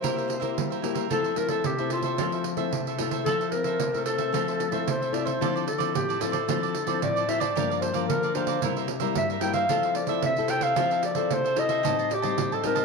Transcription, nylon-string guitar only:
0.04 0.55 C3 medium
0.04 0.39 A#3 medium
0.04 0.40 E4 soft
0.04 0.40 G4 medium
0.42 0.79 A#3 medium
0.42 0.79 E4 soft
0.42 0.79 G4 medium
0.58 1.09 G3 medium
0.83 1.08 A#3 medium
0.83 1.09 E4 medium
0.83 1.09 G4 medium
1.11 1.62 F3 medium
1.11 1.34 A3 soft
1.11 1.34 C4 soft
1.11 1.34 E4 medium
1.37 1.74 A3 soft
1.37 1.74 C4 soft
1.37 1.74 E4 medium
1.65 2.16 C3 medium
1.79 2.15 A3 medium
1.79 2.15 C4 medium
1.79 2.15 E4 medium
2.19 2.70 F3 medium
2.19 2.55 A3 soft
2.19 2.55 C4 medium
2.57 2.94 A3 soft
2.57 2.94 C4 medium
2.57 2.94 E4 medium
2.72 3.23 C3 medium
2.99 3.34 A3 medium
2.99 3.34 C4 medium
2.99 3.34 E4 medium
3.26 3.77 F3 medium
3.53 3.89 C4 medium
3.53 3.89 E4 soft
3.80 4.31 C3 medium
3.94 4.30 A3 medium
3.94 4.30 C4 medium
3.94 4.30 E4 medium
4.33 4.85 F3 medium
4.33 4.69 A3 soft
4.33 4.70 C4 medium
4.33 4.70 E4 soft
4.72 5.09 A3 medium
4.72 5.09 C4 soft
4.72 5.09 E4 medium
4.87 5.38 C3 medium
5.12 5.30 A3 medium
5.12 5.31 C4 medium
5.12 5.31 E4 medium
5.41 5.92 D3 medium
5.41 5.66 F3 medium
5.41 5.66 C4 medium
5.41 5.67 E4 medium
5.79 6.16 F3 medium
5.79 6.16 C4 medium
5.79 6.16 E4 medium
5.95 6.46 A2 medium
6.21 6.37 F3 medium
6.21 6.37 C4 medium
6.21 6.38 E4 medium
6.49 7.00 D3 medium
6.49 6.74 F3 medium
6.49 6.74 C4 medium
6.49 6.74 E4 medium
6.87 7.24 F3 medium
6.87 7.24 C4 medium
6.87 7.24 E4 medium
7.03 7.53 A2 medium
7.28 7.44 F3 medium
7.28 7.44 C4 medium
7.28 7.45 E4 medium
7.56 8.07 G2 medium
7.56 7.92 F3 medium
7.56 7.92 A#3 medium
7.56 7.92 D4 medium
7.95 8.31 F3 medium
7.95 8.31 A#3 medium
7.95 8.32 D4 medium
8.10 8.60 D3 medium
8.35 8.58 F3 medium
8.35 8.58 A#3 medium
8.35 8.58 D4 medium
8.64 9.14 C3 medium
8.64 8.88 G3 medium
8.64 8.89 A#3 medium
8.64 8.89 E4 medium
9.02 9.38 G3 medium
9.02 9.38 A#3 medium
9.02 9.38 E4 medium
9.15 9.67 G2 medium
9.41 9.65 G3 medium
9.41 9.65 A#3 medium
9.41 9.65 E4 medium
9.69 10.21 F3 medium
9.69 10.06 C4 medium
9.69 10.06 E4 medium
9.69 10.06 A4 medium
10.07 10.31 C4 medium
10.07 10.31 E4 medium
10.07 10.32 A4 medium
10.24 10.74 C3 medium
10.38 10.73 C4 medium
10.38 10.73 E4 medium
10.38 10.74 A4 medium
10.77 11.28 F3 medium
10.77 11.02 C4 medium
10.77 11.02 E4 medium
10.77 11.02 A4 medium
11.16 11.52 C4 medium
11.16 11.53 E4 medium
11.16 11.53 A4 medium
11.31 11.82 C3 medium
11.57 11.80 C4 medium
11.57 11.80 E4 medium
11.57 11.80 A4 medium
11.85 12.36 A2 medium
11.85 12.10 G3 medium
11.85 12.10 C4 medium
11.85 12.10 D#4 medium
12.23 12.60 G3 medium
12.23 12.60 C4 medium
12.23 12.60 D#4 medium
12.38 12.85 A2 medium
12.64 12.85 G3 medium
12.64 12.85 C4 medium
12.64 12.85 D#4 medium

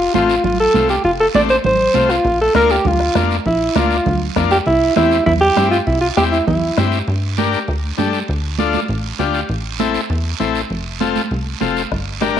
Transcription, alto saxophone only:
0.00 0.12 F4 medium
0.15 0.43 F4 medium
0.45 0.59 F4 medium
0.60 0.88 A4 loud
0.90 1.04 G4 medium
1.05 1.12 F4 loud
1.20 1.27 A4 medium
1.35 1.42 D5 loud
1.50 1.57 C5 loud
1.66 2.12 C5 loud
2.11 2.41 F4 medium
2.41 2.55 A4 medium
2.56 2.73 A#4 loud
2.71 2.89 G4 medium
2.87 3.32 F4 medium
3.47 3.78 E4 medium
3.76 4.21 F4 medium
4.51 4.58 G4 medium
4.67 4.95 E4 loud
4.96 5.25 E4 medium
5.26 5.33 E4 medium
5.41 5.69 G4 loud
5.71 5.78 F4 medium
5.87 6.00 E4 medium
6.01 6.08 F4 medium
6.17 6.24 G4 medium
6.32 6.46 E4 medium
6.47 6.89 E4 medium

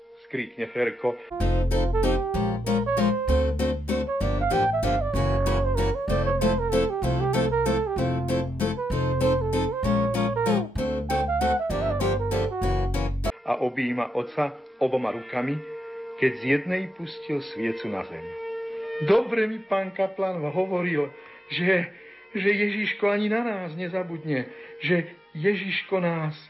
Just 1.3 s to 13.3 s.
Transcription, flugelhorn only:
1.30 1.60 F4 medium
1.73 1.90 F4 medium
1.93 2.06 A4 medium
2.04 2.54 G4 medium
2.65 2.83 A#4 medium
2.86 3.01 C#5 loud
2.99 3.48 C5 medium
4.08 4.23 C#5 medium
4.22 4.40 D5 medium
4.41 4.55 F5 loud
4.53 4.72 G5 loud
4.73 4.85 E5 medium
4.83 5.03 F5 medium
5.01 5.14 D5 medium
5.13 5.66 C#5 medium
5.64 5.77 C5 medium
5.75 5.96 A#4 medium
5.95 6.09 C#5 medium
6.08 6.25 D5 loud
6.25 6.40 C#5 medium
6.39 6.60 C5 medium
6.59 6.71 A#4 medium
6.69 6.91 A4 medium
6.90 7.05 G4 medium
7.03 7.22 F4 medium
7.20 7.35 G4 medium
7.33 7.51 A4 medium
7.52 7.67 A#4 loud
7.66 7.89 A4 medium
7.87 8.00 G4 medium
7.98 8.47 F4 medium
8.78 8.94 B4 medium
8.92 9.22 C5 medium
9.23 9.43 C5 medium
9.41 9.74 A4 medium
9.72 9.86 C5 medium
9.84 10.15 C#5 medium
10.16 10.33 C#5 medium
10.36 10.64 A#4 medium
11.09 11.26 G5 medium
11.28 11.42 F5 medium
11.40 11.59 F#5 medium
11.60 11.72 E5 medium
11.70 11.83 D5 medium
11.81 11.92 E5 loud
11.91 12.01 D5 medium
12.00 12.19 C5 medium
12.19 12.33 A#4 medium
12.31 12.50 A4 medium
12.51 12.92 F#4 medium
13.25 13.30 E5 medium

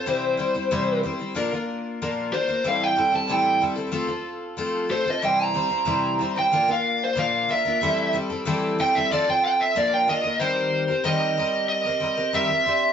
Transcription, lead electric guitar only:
0.00 1.00 C5 loud
2.33 2.64 C5 medium
2.68 2.83 F5 medium
2.83 3.14 G5 loud
3.16 3.32 A5 medium
3.32 3.62 G5 medium
4.91 5.07 C5 loud
5.10 5.24 D#5 medium
5.25 5.43 G5 medium
5.43 6.35 A#5 medium
6.39 6.69 G5 medium
6.72 7.02 F5 medium
7.04 7.18 C5 medium
7.19 7.49 F5 medium
7.51 8.13 E5 medium
8.81 8.96 G5 medium
8.95 9.11 E5 medium
9.12 9.27 D5 medium
9.30 9.44 G5 medium
9.45 9.60 G5 loud
9.60 9.77 E5 medium
9.77 9.92 D5 medium
9.94 10.08 G5 medium
10.09 10.40 D#5 medium
10.40 11.06 C5 medium
11.05 11.68 D#5 medium
11.69 12.35 D#5 loud
12.35 12.93 E5 loud

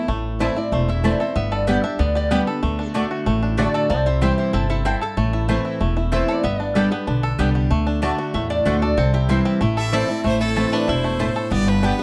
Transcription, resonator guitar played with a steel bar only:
0.41 0.56 E5 medium
0.57 0.72 D5 medium
0.73 0.88 C5 medium
0.89 1.04 E5 medium
1.05 1.20 D5 medium
1.21 1.36 C5 medium
1.36 1.51 E5 loud
1.52 1.66 D5 medium
1.67 1.83 D5 medium
1.84 1.99 E5 medium
1.99 2.15 D5 medium
2.16 2.31 D5 medium
2.31 2.93 B4 loud
3.57 3.73 A4 medium
3.57 3.73 D5 loud
3.74 3.88 A4 medium
3.74 3.89 D5 medium
3.90 4.05 A4 medium
3.90 4.06 D5 loud
4.06 4.21 G4 medium
4.06 4.21 C5 medium
4.22 4.37 G4 medium
4.22 4.38 C5 medium
4.39 4.53 G4 medium
4.39 4.54 C5 medium
4.53 4.68 E4 medium
4.53 4.69 A4 loud
4.69 4.84 E4 medium
4.69 4.84 A4 medium
4.85 5.00 E4 medium
4.85 5.01 A4 medium
5.02 5.94 A4 medium
6.13 6.28 E5 loud
6.28 6.44 D5 loud
6.44 6.60 E5 medium
6.60 6.75 D5 medium
6.76 6.91 A4 medium
6.92 7.23 B4 medium
8.03 8.18 A5 medium
8.34 8.50 E5 medium
8.50 8.65 D5 loud
8.66 8.82 C5 medium
8.82 8.97 D5 medium
8.97 9.13 A4 loud
9.14 9.29 G4 loud
9.29 9.45 E4 medium
9.45 9.60 G4 medium
9.62 10.23 E4 loud
9.79 9.94 G4 medium
9.94 10.25 A4 medium
10.26 10.40 E4 medium
10.41 10.73 C4 medium
10.73 10.89 D4 medium
10.89 11.52 E4 medium
11.52 11.68 G4 medium
11.68 12.03 D4 medium

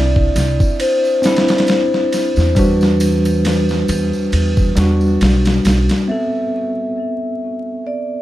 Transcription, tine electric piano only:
0.00 1.19 C4 medium
0.00 1.20 D4 medium
0.00 1.21 E4 medium
1.22 2.51 C4 medium
1.22 2.52 D4 medium
1.26 2.53 E4 medium
2.55 4.71 G3 medium
2.55 4.73 D4 medium
2.59 4.73 F#4 medium
4.75 6.04 G3 medium
4.75 6.05 D4 medium
4.80 6.06 F#4 medium
6.08 8.22 B3 medium
6.08 8.22 C4 medium
6.08 8.22 A4 medium

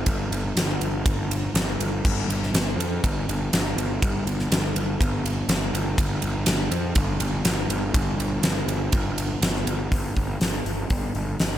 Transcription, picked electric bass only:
0.06 0.27 G1 loud
0.31 0.52 G1 medium
0.56 0.77 G1 medium
0.80 1.01 G1 medium
1.06 1.47 G1 medium
1.54 1.75 G1 medium
1.79 2.00 G1 medium
2.05 2.25 G1 medium
2.28 2.49 G1 medium
2.52 2.74 G1 medium
2.77 2.98 F2 medium
3.04 3.24 G1 medium
3.28 3.48 G1 medium
3.53 3.73 G1 medium
3.77 3.97 G1 loud
4.02 4.23 G1 medium
4.25 4.46 G1 medium
4.51 4.71 G1 medium
4.75 4.96 G1 medium
5.01 5.41 G1 loud
5.48 5.69 G1 loud
5.73 5.94 G1 loud
5.98 6.19 G1 medium
6.23 6.43 G1 medium
6.47 6.68 G1 medium
6.71 6.92 F2 medium
6.95 7.16 G1 medium
7.20 7.41 G1 loud
7.45 7.66 G1 loud
7.68 7.90 G1 loud
7.94 8.15 G1 loud
8.17 8.38 G1 medium
8.41 8.63 G1 medium
8.66 8.88 G1 medium
8.93 9.34 G1 loud
9.41 9.62 G1 loud
9.66 9.87 G1 medium
9.91 10.10 G1 medium
10.16 10.35 G1 medium
10.41 10.59 G1 medium
10.65 10.84 G1 medium
10.90 11.09 G1 medium
11.15 11.34 G1 medium
11.40 11.57 G1 medium

